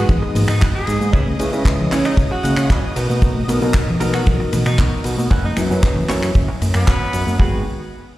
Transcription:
Already playing: D#5 D#6
0.08 G#1 G#3 B3 D#4 F#4, kick, ride, low conga, cabasa, shaker
0.22 muted clean electric guitar stroke, shaker
0.35 G#2, muted clean electric guitar stroke, open hi-hat, ride, high conga, low conga, cabasa, shaker
0.48 G#2 D#4, finger snap, cabasa, shaker
0.61 G#1 D#4 F#4 G#4 B4, kick, clap, ride, cabasa, shaker
0.75 G#4, shaker
0.87 G#2, open hi-hat, ride, cabasa
1.01 G#2, high conga, cabasa, shaker
1.13 C#2 C#4 E4 G#4 B4, kick, ride, cabasa, shaker
1.26 high conga, shaker
1.39 C#3 G#3 C#4 E4 B4, muted clean electric guitar stroke, open hi-hat, ride, cabasa, shaker
1.52 C#3 G#3 C#4 E4 B4, cabasa, shaker
1.65 C#2, muted clean electric guitar stroke, kick, clap, ride, cabasa, shaker
1.79 muted clean electric guitar stroke, low conga, shaker
1.91 C#3 G#3 C#4 E4 G#4 C#5, clap, open hi-hat, ride, high conga, cabasa, shaker
2.05 D#4, finger snap, cabasa, shaker
2.17 C#2, kick, ride, cabasa, shaker
2.31 F#4, muted clean electric guitar stroke, shaker
2.43 C#3 F#5, muted clean electric guitar stroke, open hi-hat, ride, high conga, cabasa, shaker
2.56 C#3, finger snap, cabasa, shaker
2.70 C#2 C#4 E4 G#4 B4 D#5, kick, clap, ride, cabasa
2.83 shaker
2.96 B2 B3 D#4 F#4 A#4, open hi-hat, ride, cabasa
3.10 B2, high conga, cabasa, shaker
3.22 B1, kick, ride, cabasa, shaker
3.36 high conga, shaker
3.48 B2 F#3 B3 D#4 A#4, muted clean electric guitar stroke, open hi-hat, ride, cabasa, shaker
3.61 B2 F#3 B3 D#4 A#4, cabasa, shaker
3.74 B1, muted clean electric guitar stroke, kick, clap, ride, cabasa
3.88 muted clean electric guitar stroke, low conga, shaker
4.00 B2 F#3 B3 D#4 F#4 A#4, open hi-hat, ride, high conga, cabasa, shaker
4.14 F#4, finger snap, cabasa, shaker
4.26 B1 F#3 B3 D#4 A#4, kick, ride, low conga, cabasa, shaker
4.40 muted clean electric guitar stroke, shaker
4.52 B2, muted clean electric guitar stroke, open hi-hat, ride, high conga, low conga, cabasa, shaker
4.66 B2 D#4, finger snap, cabasa, shaker
4.78 B1 B3 D#4 F#4 A#4, kick, clap, ride, cabasa, shaker
4.93 shaker
5.04 B2, open hi-hat, ride, cabasa, shaker
5.18 B2, high conga, cabasa, shaker
5.31 F#1 C#4 E4 F#4 B4, kick, ride, cabasa, shaker
5.43 D#4, high conga, shaker
5.57 F#2 F#3 C#4 E4 B4, finger snap, muted clean electric guitar stroke, open hi-hat, ride, cabasa, shaker
5.70 F#2 F#3 C#4 E4 B4, cabasa
5.83 F#1, muted clean electric guitar stroke, kick, clap, ride, cabasa
5.96 muted clean electric guitar stroke, open hi-hat, low conga, shaker
6.08 F#2 F#3 C#4 E4 F#4 C#5, clap, open hi-hat, ride, high conga, cabasa, shaker
6.23 finger snap, cabasa
6.34 F#1, kick, ride, cabasa, shaker
6.48 muted clean electric guitar stroke, shaker
6.61 F#2, muted clean electric guitar stroke, open hi-hat, ride, high conga, cabasa, shaker
6.74 F#2 B3, finger snap, cabasa, shaker
6.87 F#1 C#4 E4 F#4 B4, kick, clap, ride, cabasa
7.01 shaker
7.13 F#2, open hi-hat, ride, cabasa, shaker
7.27 F#2, high conga, cabasa, shaker
7.38 G#1 D#3 G#3 B3 F#4 G#4 B4, kick

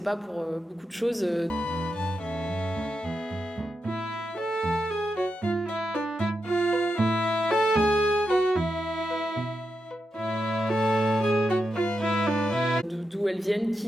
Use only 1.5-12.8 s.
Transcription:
Already playing: D2 D4 B4 B5
1.68 E2
1.95 F#2 A5
2.22 E2 C#4 A4 E5
2.49 F#2
2.76 D2
3.04 E2 B3 G#4
3.30 F#2
3.57 D2
3.84 A2 E4 E5
4.37 A4 C#5 A5
4.64 E2
4.90 G#4 G#5
5.16 F#4 C#5 F#5
5.42 G#2 F4 F5
5.69 E4 E5
5.95 D4 B4 D5
6.19 G#2 E4 E5
6.45 F4 F5
6.73 B4
6.98 A2 E4 E5
7.50 A4 C#5 A5
7.76 D2 G#4 G#5
8.29 F#4 B4 F#5
8.56 E2 E4 E5
9.10 B4
9.36 B2
9.91 B4
10.17 A2 E4 C#5 E5
10.70 A4 A5
11.23 G#4 G#5
11.50 F#4 F#5
11.75 G#2 F4 B4 F5
12.01 E4 E5
12.27 D4 D5
12.53 B2 E4 E5
12.78 F4 F5

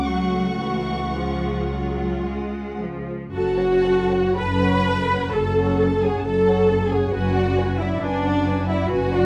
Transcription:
Already playing: C#2 F#5
0.05 F#3 A3 F#4 C#6
0.61 E3
1.16 F3 G#3 F4
1.72 F#3
2.27 G#3
2.80 F3
3.33 F#1 F#2 F#4 A4 F#5 A5
3.58 C#5 F#5
3.84 A4 A5
4.12 C#5 F#5
4.37 F#1 F#2 A4 B4 A5 B5
4.63 C#5 F#5
4.87 A4 A5
5.13 C#5 F#5
5.31 F#1 F#2 A4 A5
5.37 A4 A5
5.60 C#5 F#5
5.81 A4 A5
6.02 G#4 C#5 F#5 G#5
6.22 F#1 F#2 A4 A5
6.27 A4 A5
6.47 C#5 F#5
6.68 A4 A5
6.88 G#4 C#5 F#5 G#5
7.06 G#4
7.11 F#1 F#2 F#4 B4 F#5 G#5
7.35 D5 F#5
7.57 B4 G#5
7.77 E4 D5 E5 F#5
7.99 F#1 F#2 D4 B4 D5 G#5
8.25 D5 F#5
8.46 B4 G#5
8.67 E4 D5 E5 F#5
8.88 F#1 F#2 F#4 B4 F#5 G#5
9.12 D5 F#5

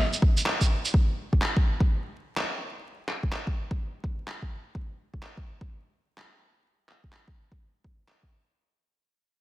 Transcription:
0.13 shaker
0.22 kick
0.37 shaker
0.46 clap
0.61 kick, shaker
0.85 shaker
0.94 kick
1.33 kick
1.42 clap
1.57 kick
1.80 kick
2.37 clap
3.09 clap
3.23 kick
3.32 clap
3.47 kick
3.71 kick
4.04 kick
4.28 clap
4.42 kick
4.75 kick
5.14 kick
5.23 clap
5.37 kick
5.61 kick
6.18 clap
6.89 clap
7.04 kick
7.12 clap
7.28 kick
7.52 kick
7.84 kick
8.08 clap
8.23 kick

